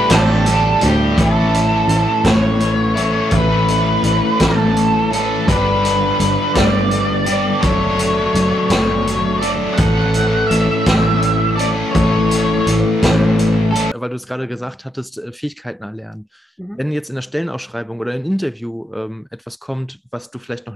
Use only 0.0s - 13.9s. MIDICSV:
0, 0, Header, 1, 6, 480
1, 0, Start_track
1, 0, Tempo, 717703
1, 791, Time_signature, 6, 3, 24, 8
1, 9307, End_track
2, 0, Start_track
2, 0, Title_t, "Lead electric guitar"
2, 0, Program_c, 0, 29
2, 79, Note_on_c, 0, 69, 76
2, 583, Note_off_c, 0, 69, 0
2, 586, Note_on_c, 0, 67, 71
2, 793, Note_off_c, 0, 67, 0
2, 818, Note_on_c, 0, 69, 77
2, 1514, Note_on_c, 0, 73, 81
2, 1544, Note_off_c, 0, 69, 0
2, 2241, Note_off_c, 0, 73, 0
2, 2244, Note_on_c, 0, 71, 82
2, 2958, Note_on_c, 0, 69, 78
2, 2977, Note_off_c, 0, 71, 0
2, 3406, Note_off_c, 0, 69, 0
2, 3445, Note_on_c, 0, 69, 76
2, 3663, Note_on_c, 0, 71, 89
2, 3683, Note_off_c, 0, 69, 0
2, 4358, Note_off_c, 0, 71, 0
2, 4377, Note_on_c, 0, 74, 94
2, 5089, Note_off_c, 0, 74, 0
2, 5092, Note_on_c, 0, 73, 86
2, 5797, Note_off_c, 0, 73, 0
2, 5805, Note_on_c, 0, 73, 87
2, 6269, Note_off_c, 0, 73, 0
2, 6272, Note_on_c, 0, 74, 81
2, 6342, Note_off_c, 0, 74, 0
2, 6512, Note_on_c, 0, 78, 93
2, 7000, Note_on_c, 0, 76, 101
2, 7026, Note_off_c, 0, 78, 0
2, 7727, Note_off_c, 0, 76, 0
2, 7730, Note_on_c, 0, 74, 79
2, 7797, Note_off_c, 0, 74, 0
2, 7966, Note_on_c, 0, 73, 87
2, 8492, Note_off_c, 0, 73, 0
2, 9169, Note_on_c, 0, 69, 75
2, 9237, Note_off_c, 0, 69, 0
2, 9307, End_track
3, 0, Start_track
3, 0, Title_t, "Overdriven electric guitar"
3, 0, Program_c, 1, 29
3, 64, Note_on_c, 1, 67, 72
3, 65, Note_on_c, 1, 62, 68
3, 67, Note_on_c, 1, 55, 70
3, 70, Note_on_c, 1, 50, 62
3, 300, Note_off_c, 1, 50, 0
3, 304, Note_off_c, 1, 55, 0
3, 304, Note_off_c, 1, 62, 0
3, 308, Note_off_c, 1, 67, 0
3, 308, Note_on_c, 1, 50, 65
3, 312, Note_on_c, 1, 55, 78
3, 312, Note_on_c, 1, 62, 69
3, 317, Note_on_c, 1, 67, 73
3, 541, Note_off_c, 1, 67, 0
3, 542, Note_off_c, 1, 62, 0
3, 545, Note_off_c, 1, 55, 0
3, 549, Note_off_c, 1, 50, 0
3, 549, Note_on_c, 1, 67, 80
3, 550, Note_on_c, 1, 62, 74
3, 553, Note_on_c, 1, 55, 63
3, 557, Note_on_c, 1, 50, 68
3, 787, Note_on_c, 1, 45, 77
3, 790, Note_off_c, 1, 62, 0
3, 790, Note_off_c, 1, 67, 0
3, 792, Note_off_c, 1, 55, 0
3, 793, Note_off_c, 1, 50, 0
3, 795, Note_on_c, 1, 57, 81
3, 796, Note_on_c, 1, 52, 76
3, 799, Note_on_c, 1, 61, 89
3, 806, Note_on_c, 1, 64, 89
3, 1967, Note_off_c, 1, 64, 0
3, 1972, Note_off_c, 1, 45, 0
3, 1975, Note_on_c, 1, 64, 75
3, 1976, Note_off_c, 1, 52, 0
3, 1976, Note_off_c, 1, 57, 0
3, 1977, Note_off_c, 1, 61, 0
3, 1985, Note_on_c, 1, 61, 72
3, 1993, Note_on_c, 1, 57, 70
3, 1994, Note_on_c, 1, 52, 68
3, 2002, Note_on_c, 1, 45, 59
3, 2207, Note_off_c, 1, 64, 0
3, 2212, Note_off_c, 1, 45, 0
3, 2212, Note_off_c, 1, 61, 0
3, 2216, Note_off_c, 1, 52, 0
3, 2216, Note_off_c, 1, 57, 0
3, 2220, Note_on_c, 1, 45, 75
3, 2227, Note_on_c, 1, 52, 78
3, 2233, Note_on_c, 1, 57, 94
3, 2240, Note_on_c, 1, 61, 85
3, 2241, Note_on_c, 1, 64, 80
3, 3407, Note_off_c, 1, 64, 0
3, 3409, Note_off_c, 1, 45, 0
3, 3411, Note_off_c, 1, 61, 0
3, 3412, Note_off_c, 1, 52, 0
3, 3415, Note_off_c, 1, 57, 0
3, 3415, Note_on_c, 1, 64, 83
3, 3419, Note_on_c, 1, 61, 76
3, 3424, Note_on_c, 1, 57, 67
3, 3432, Note_on_c, 1, 45, 65
3, 3432, Note_on_c, 1, 52, 72
3, 3647, Note_off_c, 1, 64, 0
3, 3648, Note_off_c, 1, 61, 0
3, 3651, Note_off_c, 1, 57, 0
3, 3655, Note_off_c, 1, 45, 0
3, 3655, Note_off_c, 1, 52, 0
3, 3657, Note_on_c, 1, 43, 78
3, 3665, Note_on_c, 1, 50, 81
3, 3669, Note_on_c, 1, 55, 80
3, 3673, Note_on_c, 1, 59, 82
3, 3678, Note_on_c, 1, 62, 96
3, 3681, Note_on_c, 1, 67, 93
3, 4848, Note_off_c, 1, 43, 0
3, 4849, Note_off_c, 1, 67, 0
3, 4852, Note_off_c, 1, 50, 0
3, 4854, Note_off_c, 1, 55, 0
3, 4855, Note_off_c, 1, 62, 0
3, 4856, Note_off_c, 1, 59, 0
3, 4857, Note_on_c, 1, 67, 90
3, 4863, Note_on_c, 1, 62, 71
3, 4867, Note_on_c, 1, 59, 64
3, 4869, Note_on_c, 1, 55, 78
3, 4875, Note_on_c, 1, 50, 68
3, 4878, Note_on_c, 1, 43, 60
3, 5088, Note_off_c, 1, 67, 0
3, 5091, Note_off_c, 1, 62, 0
3, 5092, Note_off_c, 1, 55, 0
3, 5093, Note_off_c, 1, 59, 0
3, 5095, Note_on_c, 1, 54, 86
3, 5097, Note_off_c, 1, 50, 0
3, 5098, Note_off_c, 1, 43, 0
3, 5104, Note_on_c, 1, 57, 77
3, 5107, Note_on_c, 1, 62, 82
3, 5118, Note_on_c, 1, 69, 88
3, 6288, Note_off_c, 1, 54, 0
3, 6291, Note_off_c, 1, 69, 0
3, 6292, Note_off_c, 1, 62, 0
3, 6294, Note_on_c, 1, 69, 72
3, 6300, Note_on_c, 1, 62, 70
3, 6305, Note_off_c, 1, 57, 0
3, 6308, Note_on_c, 1, 57, 60
3, 6314, Note_on_c, 1, 54, 68
3, 6530, Note_off_c, 1, 62, 0
3, 6537, Note_off_c, 1, 54, 0
3, 6544, Note_on_c, 1, 45, 81
3, 6548, Note_on_c, 1, 52, 81
3, 6551, Note_off_c, 1, 57, 0
3, 6554, Note_on_c, 1, 57, 81
3, 6559, Note_on_c, 1, 61, 93
3, 6562, Note_off_c, 1, 69, 0
3, 6564, Note_on_c, 1, 69, 91
3, 7733, Note_off_c, 1, 45, 0
3, 7734, Note_off_c, 1, 69, 0
3, 7736, Note_off_c, 1, 52, 0
3, 7738, Note_off_c, 1, 57, 0
3, 7741, Note_off_c, 1, 61, 0
3, 7742, Note_on_c, 1, 69, 82
3, 7750, Note_on_c, 1, 61, 78
3, 7755, Note_on_c, 1, 57, 68
3, 7762, Note_on_c, 1, 52, 64
3, 7764, Note_on_c, 1, 45, 65
3, 7972, Note_off_c, 1, 69, 0
3, 7974, Note_off_c, 1, 45, 0
3, 7976, Note_off_c, 1, 61, 0
3, 7978, Note_off_c, 1, 57, 0
3, 7979, Note_off_c, 1, 52, 0
3, 7982, Note_on_c, 1, 45, 81
3, 7987, Note_on_c, 1, 52, 85
3, 7994, Note_on_c, 1, 57, 83
3, 7996, Note_on_c, 1, 61, 98
3, 8000, Note_on_c, 1, 69, 85
3, 9173, Note_off_c, 1, 69, 0
3, 9174, Note_off_c, 1, 45, 0
3, 9177, Note_off_c, 1, 52, 0
3, 9179, Note_off_c, 1, 61, 0
3, 9180, Note_off_c, 1, 57, 0
3, 9181, Note_on_c, 1, 69, 77
3, 9188, Note_on_c, 1, 61, 74
3, 9195, Note_on_c, 1, 57, 66
3, 9201, Note_on_c, 1, 52, 69
3, 9206, Note_on_c, 1, 45, 70
3, 9307, Note_off_c, 1, 45, 0
3, 9307, Note_off_c, 1, 52, 0
3, 9307, Note_off_c, 1, 57, 0
3, 9307, Note_off_c, 1, 61, 0
3, 9307, Note_off_c, 1, 69, 0
3, 9307, End_track
4, 0, Start_track
4, 0, Title_t, "Tanpura"
4, 0, Program_c, 2, 104
4, 0, Note_on_c, 2, 45, 59
4, 0, Note_on_c, 2, 52, 59
4, 0, Note_on_c, 2, 57, 64
4, 116, Note_off_c, 2, 57, 0
4, 116, Note_on_c, 2, 57, 62
4, 519, Note_off_c, 2, 45, 0
4, 522, Note_on_c, 2, 45, 60
4, 4036, Note_off_c, 2, 52, 0
4, 4197, Note_off_c, 2, 57, 0
4, 5304, Note_off_c, 2, 45, 0
4, 9307, End_track
5, 0, Start_track
5, 0, Title_t, "Picked electric bass"
5, 0, Program_c, 3, 34
5, 71, Note_on_c, 3, 33, 110
5, 495, Note_off_c, 3, 33, 0
5, 555, Note_on_c, 3, 38, 83
5, 765, Note_off_c, 3, 38, 0
5, 786, Note_on_c, 3, 33, 88
5, 1212, Note_off_c, 3, 33, 0
5, 1256, Note_on_c, 3, 33, 76
5, 1368, Note_off_c, 3, 33, 0
5, 1501, Note_on_c, 3, 33, 90
5, 2140, Note_off_c, 3, 33, 0
5, 2219, Note_on_c, 3, 33, 92
5, 2647, Note_off_c, 3, 33, 0
5, 2697, Note_on_c, 3, 33, 70
5, 2808, Note_off_c, 3, 33, 0
5, 2948, Note_on_c, 3, 33, 84
5, 3584, Note_off_c, 3, 33, 0
5, 3665, Note_on_c, 3, 31, 92
5, 4090, Note_off_c, 3, 31, 0
5, 4145, Note_on_c, 3, 31, 71
5, 4252, Note_off_c, 3, 31, 0
5, 4385, Note_on_c, 3, 31, 85
5, 5023, Note_off_c, 3, 31, 0
5, 5104, Note_on_c, 3, 30, 85
5, 5530, Note_off_c, 3, 30, 0
5, 5581, Note_on_c, 3, 30, 77
5, 5690, Note_off_c, 3, 30, 0
5, 5818, Note_on_c, 3, 30, 83
5, 6459, Note_off_c, 3, 30, 0
5, 6544, Note_on_c, 3, 33, 80
5, 6971, Note_off_c, 3, 33, 0
5, 7028, Note_on_c, 3, 33, 73
5, 7135, Note_off_c, 3, 33, 0
5, 7266, Note_on_c, 3, 33, 84
5, 7905, Note_off_c, 3, 33, 0
5, 7995, Note_on_c, 3, 33, 85
5, 8418, Note_off_c, 3, 33, 0
5, 8471, Note_on_c, 3, 33, 76
5, 8577, Note_off_c, 3, 33, 0
5, 8712, Note_on_c, 3, 33, 83
5, 9307, Note_off_c, 3, 33, 0
5, 9307, End_track
6, 0, Start_track
6, 0, Title_t, "Drums"
6, 65, Note_on_c, 9, 42, 101
6, 73, Note_on_c, 9, 38, 120
6, 132, Note_off_c, 9, 42, 0
6, 140, Note_off_c, 9, 38, 0
6, 308, Note_on_c, 9, 42, 64
6, 375, Note_off_c, 9, 42, 0
6, 543, Note_on_c, 9, 42, 70
6, 610, Note_off_c, 9, 42, 0
6, 788, Note_on_c, 9, 36, 103
6, 789, Note_on_c, 9, 42, 76
6, 854, Note_off_c, 9, 36, 0
6, 855, Note_off_c, 9, 42, 0
6, 1033, Note_on_c, 9, 42, 65
6, 1100, Note_off_c, 9, 42, 0
6, 1265, Note_on_c, 9, 42, 56
6, 1332, Note_off_c, 9, 42, 0
6, 1502, Note_on_c, 9, 42, 77
6, 1503, Note_on_c, 9, 36, 81
6, 1510, Note_on_c, 9, 38, 112
6, 1569, Note_off_c, 9, 42, 0
6, 1570, Note_off_c, 9, 36, 0
6, 1577, Note_off_c, 9, 38, 0
6, 1741, Note_on_c, 9, 42, 51
6, 1808, Note_off_c, 9, 42, 0
6, 1986, Note_on_c, 9, 42, 53
6, 2053, Note_off_c, 9, 42, 0
6, 2213, Note_on_c, 9, 42, 69
6, 2222, Note_on_c, 9, 36, 92
6, 2280, Note_off_c, 9, 42, 0
6, 2289, Note_off_c, 9, 36, 0
6, 2464, Note_on_c, 9, 42, 58
6, 2531, Note_off_c, 9, 42, 0
6, 2700, Note_on_c, 9, 42, 57
6, 2767, Note_off_c, 9, 42, 0
6, 2941, Note_on_c, 9, 42, 81
6, 2945, Note_on_c, 9, 36, 76
6, 2949, Note_on_c, 9, 38, 106
6, 3008, Note_off_c, 9, 42, 0
6, 3012, Note_off_c, 9, 36, 0
6, 3016, Note_off_c, 9, 38, 0
6, 3187, Note_on_c, 9, 42, 52
6, 3254, Note_off_c, 9, 42, 0
6, 3432, Note_on_c, 9, 42, 56
6, 3498, Note_off_c, 9, 42, 0
6, 3666, Note_on_c, 9, 36, 88
6, 3667, Note_on_c, 9, 42, 75
6, 3733, Note_off_c, 9, 36, 0
6, 3734, Note_off_c, 9, 42, 0
6, 3911, Note_on_c, 9, 42, 61
6, 3978, Note_off_c, 9, 42, 0
6, 4146, Note_on_c, 9, 42, 60
6, 4213, Note_off_c, 9, 42, 0
6, 4383, Note_on_c, 9, 42, 87
6, 4384, Note_on_c, 9, 36, 82
6, 4391, Note_on_c, 9, 38, 110
6, 4450, Note_off_c, 9, 42, 0
6, 4451, Note_off_c, 9, 36, 0
6, 4458, Note_off_c, 9, 38, 0
6, 4623, Note_on_c, 9, 42, 56
6, 4689, Note_off_c, 9, 42, 0
6, 4857, Note_on_c, 9, 42, 62
6, 4924, Note_off_c, 9, 42, 0
6, 5099, Note_on_c, 9, 42, 69
6, 5102, Note_on_c, 9, 36, 102
6, 5166, Note_off_c, 9, 42, 0
6, 5169, Note_off_c, 9, 36, 0
6, 5344, Note_on_c, 9, 42, 66
6, 5411, Note_off_c, 9, 42, 0
6, 5586, Note_on_c, 9, 42, 61
6, 5653, Note_off_c, 9, 42, 0
6, 5819, Note_on_c, 9, 42, 83
6, 5827, Note_on_c, 9, 38, 101
6, 5886, Note_off_c, 9, 42, 0
6, 5894, Note_off_c, 9, 38, 0
6, 6069, Note_on_c, 9, 42, 56
6, 6136, Note_off_c, 9, 42, 0
6, 6303, Note_on_c, 9, 42, 59
6, 6370, Note_off_c, 9, 42, 0
6, 6537, Note_on_c, 9, 42, 69
6, 6544, Note_on_c, 9, 36, 96
6, 6604, Note_off_c, 9, 42, 0
6, 6611, Note_off_c, 9, 36, 0
6, 6782, Note_on_c, 9, 42, 57
6, 6848, Note_off_c, 9, 42, 0
6, 7028, Note_on_c, 9, 42, 59
6, 7095, Note_off_c, 9, 42, 0
6, 7264, Note_on_c, 9, 42, 78
6, 7267, Note_on_c, 9, 36, 76
6, 7272, Note_on_c, 9, 38, 106
6, 7331, Note_off_c, 9, 42, 0
6, 7334, Note_off_c, 9, 36, 0
6, 7339, Note_off_c, 9, 38, 0
6, 7507, Note_on_c, 9, 42, 53
6, 7574, Note_off_c, 9, 42, 0
6, 7752, Note_on_c, 9, 42, 57
6, 7819, Note_off_c, 9, 42, 0
6, 7991, Note_on_c, 9, 42, 70
6, 7992, Note_on_c, 9, 36, 96
6, 8058, Note_off_c, 9, 36, 0
6, 8058, Note_off_c, 9, 42, 0
6, 8234, Note_on_c, 9, 42, 65
6, 8301, Note_off_c, 9, 42, 0
6, 8474, Note_on_c, 9, 42, 59
6, 8541, Note_off_c, 9, 42, 0
6, 8711, Note_on_c, 9, 42, 91
6, 8713, Note_on_c, 9, 36, 78
6, 8719, Note_on_c, 9, 38, 110
6, 8778, Note_off_c, 9, 42, 0
6, 8780, Note_off_c, 9, 36, 0
6, 8786, Note_off_c, 9, 38, 0
6, 8955, Note_on_c, 9, 42, 57
6, 9022, Note_off_c, 9, 42, 0
6, 9199, Note_on_c, 9, 42, 63
6, 9265, Note_off_c, 9, 42, 0
6, 9307, End_track
0, 0, End_of_file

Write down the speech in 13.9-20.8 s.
weil du es gerade gesagt hattest, äh, Fähigkeiten erlernen. Mhm. Wenn jetzt in der Stellenausschreibung oder im Interview ähm, etwas kommt, was du vielleicht noch